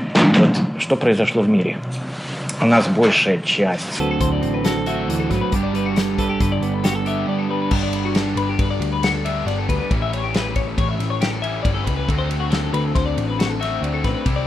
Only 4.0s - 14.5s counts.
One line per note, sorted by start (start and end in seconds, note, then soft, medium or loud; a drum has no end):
4.00 4.19 D2 medium
4.00 4.85 D3 loud
4.00 5.08 D3 medium
4.00 5.29 F#3 medium
4.00 4.88 A3 medium
4.00 4.40 C4 medium
4.00 4.85 C4 loud
4.00 4.86 F#4 medium
4.00 4.87 F#4 medium
4.00 4.65 A4 medium
4.11 4.21 A4 medium
4.19 4.41 D2 loud
4.19 5.49 A2 medium
4.19 4.32 C5 medium
4.19 kick loud
4.19 closed hi-hat loud
4.32 4.54 D5 medium
4.42 5.05 A1 medium
4.42 5.49 C4 medium
4.42 closed hi-hat medium
4.54 4.65 B4 medium
4.64 4.76 F#4 medium
4.64 5.55 A4 medium
4.64 snare loud
4.64 closed hi-hat loud
4.76 4.87 A4 medium
4.86 5.52 D3 medium
4.86 5.53 A3 medium
4.86 5.52 C4 medium
4.86 5.54 F#4 loud
4.86 5.55 F#4 medium
4.86 5.08 E5 medium
4.86 closed hi-hat medium
5.08 5.29 D2 medium
5.08 5.31 E3 medium
5.08 5.19 D5 medium
5.08 snare soft
5.08 closed hi-hat loud
5.20 5.30 A4 medium
5.30 5.41 G#1 medium
5.30 5.52 F#3 medium
5.30 5.40 B4 medium
5.30 kick medium
5.30 snare soft
5.30 closed hi-hat medium
5.41 5.52 B4 medium
5.52 6.36 G1 loud
5.52 7.26 G2 medium
5.52 7.05 G2 medium
5.52 7.05 D3 medium
5.52 7.05 G3 medium
5.52 7.06 B3 medium
5.52 7.05 D4 medium
5.52 7.05 G4 loud
5.52 kick loud
5.52 closed hi-hat loud
5.63 5.74 D5 medium
5.73 7.48 G3 medium
5.73 5.86 B4 medium
5.73 closed hi-hat medium
5.86 5.97 F#4 medium
5.96 6.19 A4 medium
5.96 snare loud
5.96 closed hi-hat medium
6.18 6.84 A4 medium
6.18 6.29 B4 medium
6.18 kick medium
6.18 closed hi-hat medium
6.29 6.40 G4 medium
6.40 6.60 G1 loud
6.40 7.69 D3 medium
6.40 6.51 B4 medium
6.40 kick loud
6.40 snare soft
6.40 closed hi-hat medium
6.52 6.74 D5 medium
6.61 7.23 G1 medium
6.61 7.69 B3 medium
6.61 closed hi-hat medium
6.74 6.85 B4 medium
6.84 6.95 F#4 medium
6.84 6.95 G4 medium
6.84 snare loud
6.84 closed hi-hat loud
6.95 7.72 A4 medium
6.95 7.06 A4 medium
7.06 7.69 G2 medium
7.06 7.70 D3 medium
7.06 7.71 G3 medium
7.06 7.71 B3 medium
7.06 7.71 D4 medium
7.06 7.70 G4 medium
7.06 7.28 E5 medium
7.06 closed hi-hat medium
7.27 9.90 G2 medium
7.27 7.39 D5 medium
7.39 7.50 A4 medium
7.49 7.69 G3 medium
7.49 7.60 B4 medium
7.62 7.72 B4 medium
7.71 8.33 G1 loud
7.71 9.23 G2 medium
7.71 9.23 D3 loud
7.71 9.24 G3 loud
7.71 9.24 B3 loud
7.71 9.23 D4 loud
7.71 kick loud
7.71 crash loud
7.83 7.94 D5 medium
7.93 8.05 B4 medium
7.93 ride medium
8.05 8.16 F#4 medium
8.15 8.38 A4 medium
8.15 snare loud
8.15 ride loud
8.36 8.57 G1 medium
8.36 8.48 B4 medium
8.36 ride medium
8.49 8.60 G4 medium
8.59 8.79 G1 loud
8.59 8.70 B4 medium
8.59 kick loud
8.59 ride loud
8.70 8.92 D5 medium
8.80 9.42 D2 medium
8.80 ride medium
8.92 9.03 B4 medium
9.03 9.14 F#4 loud
9.03 snare loud
9.03 ride loud
9.14 9.25 A4 medium
9.25 9.90 G2 medium
9.25 9.90 D3 medium
9.25 9.90 G3 medium
9.25 9.89 B3 medium
9.25 9.89 D4 medium
9.25 9.46 E5 medium
9.25 ride medium
9.46 9.67 G1 medium
9.46 9.58 D5 medium
9.46 snare soft
9.46 ride loud
9.58 9.69 A4 medium
9.69 9.79 D2 medium
9.69 9.79 B4 medium
9.69 kick medium
9.69 ride medium
9.80 9.91 B4 medium
9.91 10.74 A1 loud
9.91 11.42 A2 loud
9.91 11.42 E3 loud
9.91 11.43 G3 loud
9.91 11.43 C#4 loud
9.91 11.42 E4 loud
9.91 kick loud
9.91 ride medium
10.02 10.13 E5 medium
10.13 10.24 C#5 medium
10.13 ride medium
10.24 10.35 G4 medium
10.34 10.56 B4 medium
10.34 snare loud
10.34 ride loud
10.56 10.68 C#5 medium
10.56 kick medium
10.56 ride medium
10.68 10.78 A4 medium
10.78 10.98 A1 loud
10.78 10.88 C#5 medium
10.78 kick loud
10.78 ride loud
10.88 11.10 E5 medium
10.99 11.60 A1 medium
10.99 snare soft
10.99 ride medium
11.10 11.21 C#5 medium
11.21 11.31 G4 loud
11.21 snare loud
11.21 ride loud
11.31 11.42 A4 medium
11.42 12.08 A2 medium
11.42 12.07 E3 medium
11.42 12.08 G3 medium
11.42 12.08 C#4 loud
11.42 12.07 E4 medium
11.42 11.62 E5 medium
11.42 ride medium
11.63 11.85 G1 medium
11.63 11.74 D5 medium
11.63 kick loud
11.63 ride loud
11.74 11.84 A4 medium
11.84 12.07 C#2 loud
11.84 11.95 B4 medium
11.84 kick medium
11.84 ride medium
11.96 12.08 B4 medium
12.08 12.70 D2 loud
12.08 13.59 D3 loud
12.08 13.60 A3 loud
12.08 13.60 C4 loud
12.08 13.59 F#4 loud
12.08 kick loud
12.08 ride loud
12.18 12.30 C5 medium
12.30 12.40 A4 medium
12.30 ride medium
12.40 12.50 F#4 medium
12.51 12.73 A4 medium
12.51 snare loud
12.51 ride loud
12.73 12.94 D2 loud
12.73 12.84 B4 medium
12.73 ride medium
12.84 12.95 A4 medium
12.95 13.15 D2 loud
12.95 13.05 C5 medium
12.95 kick loud
12.95 snare soft
12.95 ride loud
13.06 13.27 D5 medium
13.17 13.78 A1 medium
13.17 ride medium
13.28 13.39 B4 medium
13.39 13.49 F#4 loud
13.39 snare loud
13.39 ride loud
13.50 13.61 A4 medium
13.60 14.24 D3 medium
13.60 14.25 A3 medium
13.60 14.25 C4 medium
13.60 14.24 F#4 medium
13.60 13.83 E5 medium
13.60 snare soft
13.60 ride medium
13.81 14.02 D2 medium
13.81 13.94 D5 medium
13.81 ride loud
13.94 14.04 A4 medium
14.04 14.14 A1 medium
14.04 14.13 B4 medium
14.04 kick medium
14.04 snare soft
14.04 ride medium
14.14 14.26 B4 medium
14.24 14.47 C2 loud
14.24 14.47 C3 loud
14.24 14.47 G3 loud
14.24 14.47 C4 medium
14.24 14.47 E4 loud
14.24 kick loud
14.24 ride loud
14.36 14.47 D5 medium